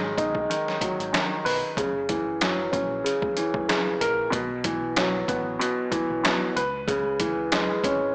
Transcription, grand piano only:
0.00 0.48 D#3 loud
0.00 0.80 F#3 medium
0.00 1.78 G#3 medium
0.18 1.77 D#4 medium
0.50 1.11 D#3 medium
0.82 1.77 F#3 medium
1.13 1.77 D#3 medium
1.45 1.77 B4 medium
1.78 3.03 C#3 medium
2.09 3.36 E3 medium
2.41 4.33 F#3 medium
2.72 4.32 C#4 medium
3.04 3.67 C#3 medium
3.37 4.33 E3 medium
3.68 4.32 C#3 medium
4.01 4.33 A#4 medium
4.30 5.58 B2 medium
4.64 5.89 E3 medium
4.98 6.57 F#3 medium
5.28 6.56 B3 medium
5.59 6.22 B2 medium
5.90 6.55 E3 medium
6.24 6.56 B2 medium
6.56 6.88 B4 medium
6.87 8.14 C#3 medium
7.20 8.14 E3 medium
7.52 8.14 G#3 medium
7.84 8.14 C#4 medium

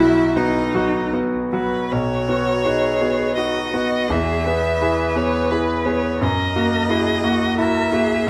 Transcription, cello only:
0.00 0.38 E4 medium
0.37 1.14 D#4 medium
1.92 2.66 F#4 soft
2.65 3.38 G#4 medium
3.36 3.72 F#4 soft
3.73 4.10 F#4 soft
4.08 4.46 G#4 soft
4.45 6.20 B4 medium
6.21 6.92 A#4 medium
6.90 7.26 G#4 medium
7.24 7.58 F#4 medium
7.58 7.94 A#4 medium
7.92 8.29 G#4 medium

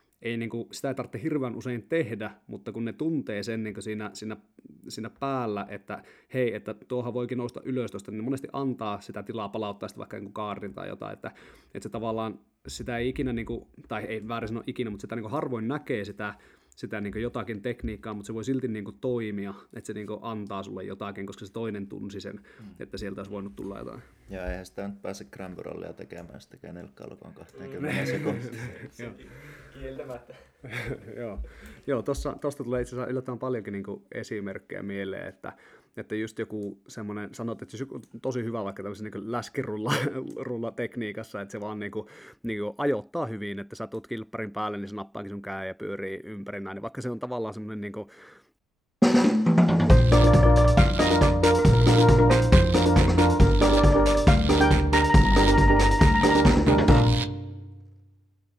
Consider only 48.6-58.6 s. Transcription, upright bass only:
49.90 50.67 A#1 medium
50.77 51.55 F2 medium
51.65 52.42 A#1 medium
52.52 53.30 F2 medium
53.40 54.17 G1 medium
54.27 55.04 D2 medium
55.14 55.92 G1 medium
56.01 56.79 D2 medium
56.88 57.08 A#1 medium

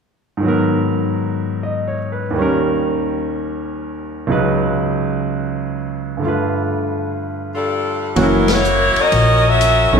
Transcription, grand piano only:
0.37 2.33 G#2 soft
0.37 2.32 D#3 soft
0.43 2.36 F#3 soft
0.43 2.38 B3 soft
0.48 2.39 A#4 medium
1.63 1.97 D#5 soft
1.88 2.25 C#5 soft
2.12 2.46 B4 soft
2.31 4.27 D#2 soft
2.31 4.28 D#3 soft
2.36 4.30 G3 soft
2.36 4.31 C#4 soft
2.42 4.33 A#4 medium
4.27 6.22 C#2 medium
4.27 6.22 C#3 soft
4.27 6.23 F#3 soft
4.27 6.24 D#4 soft
4.32 6.24 B4 medium
6.17 8.13 G2 soft
6.17 8.14 D3 soft
6.23 8.16 A3 soft
6.23 8.17 F4 soft
6.28 8.19 B4 soft
8.16 8.45 E3 soft
8.16 8.45 F#3 medium
8.16 8.45 A#3 soft
8.16 8.45 C#4 soft
8.16 8.45 F#4 medium
9.93 9.99 D#3 medium
9.93 9.99 F#3 medium
9.93 9.99 A3 medium
9.93 9.99 B3 medium
9.93 9.99 C#4 medium

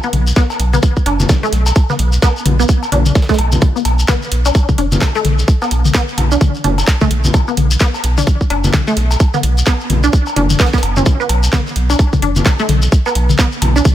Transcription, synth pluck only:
0.04 0.07 B3 medium
0.36 0.41 B3 medium
0.73 0.79 B3 medium
1.06 1.11 D4 medium
1.43 1.45 A3 loud
1.90 1.93 B3 medium
2.22 2.27 B3 loud
2.60 2.65 B3 medium
2.92 2.97 D4 medium
3.29 3.31 A3 loud
3.76 3.79 B3 medium
4.08 4.14 B3 loud
4.46 4.49 D4 medium
4.78 4.83 D4 medium
5.15 5.17 A3 loud
5.62 5.65 B3 medium
5.94 6.00 B3 loud
6.32 6.35 D4 medium
6.64 6.69 D4 medium
7.01 7.03 A3 loud
7.48 7.51 B3 medium
7.81 7.86 B3 loud
8.18 8.21 D4 medium
8.50 8.55 D4 medium
8.87 8.89 A3 loud
9.34 9.37 B3 medium
9.67 9.72 B3 loud
10.04 10.07 D4 medium
10.36 10.41 D4 medium
10.60 10.65 B3 medium
10.73 10.75 B3 medium
10.97 11.02 C#4 medium
11.20 11.23 B3 medium
11.53 11.58 B3 medium
11.90 11.93 D4 medium
12.22 12.28 D4 medium
12.59 12.62 A3 loud
13.06 13.09 B3 medium
13.39 13.44 B3 medium
13.76 13.79 D4 medium

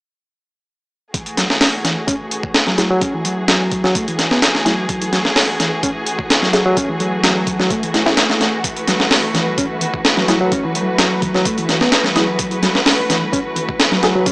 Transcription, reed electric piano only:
1.38 1.44 F#3 medium
1.61 1.67 C#4 medium
1.84 1.95 E3 medium
2.07 2.14 C#4 medium
2.67 2.77 F#3 medium
2.78 2.89 F#3 medium
2.91 3.01 F#3 medium
3.01 3.13 C#4 medium
3.14 3.24 E3 medium
3.25 3.47 F#3 medium
3.48 3.83 F#3 medium
3.84 3.95 F#3 medium
3.95 4.06 A3 medium
4.08 4.30 E3 medium
4.31 4.41 B3 medium
4.66 5.12 F#3 medium
5.13 5.19 F#3 medium
5.36 5.42 C#4 medium
5.60 5.70 E3 medium
5.83 5.89 C#4 medium
6.42 6.52 F#3 medium
6.54 6.64 F#3 medium
6.66 6.76 F#3 medium
6.77 6.88 C#4 medium
6.90 6.99 E3 medium
7.00 7.22 F#3 medium
7.24 7.58 F#3 medium
7.60 7.70 F#3 medium
7.71 7.82 A3 medium
7.83 7.93 E3 medium
8.07 8.16 C#4 medium
8.30 8.40 A3 medium
8.41 8.53 A3 medium
8.88 8.94 F#3 medium
9.11 9.17 C#4 medium
9.35 9.45 E3 medium
9.58 9.64 C#4 medium
10.17 10.27 F#3 medium
10.29 10.39 F#3 medium
10.41 10.51 F#3 medium
10.52 10.63 C#4 medium
10.65 10.74 E3 medium
10.76 10.98 F#3 medium
10.99 11.33 F#3 medium
11.35 11.45 F#3 medium
11.46 11.57 A3 medium
11.58 11.80 E3 medium
11.81 11.90 B3 medium
12.16 12.62 F#3 medium
12.63 12.69 F#3 medium
12.87 12.93 C#4 medium
13.10 13.20 E3 medium
13.33 13.39 C#4 medium
13.92 14.02 F#3 medium
14.03 14.14 F#3 medium
14.15 14.26 F#3 loud
14.27 14.32 C#4 medium

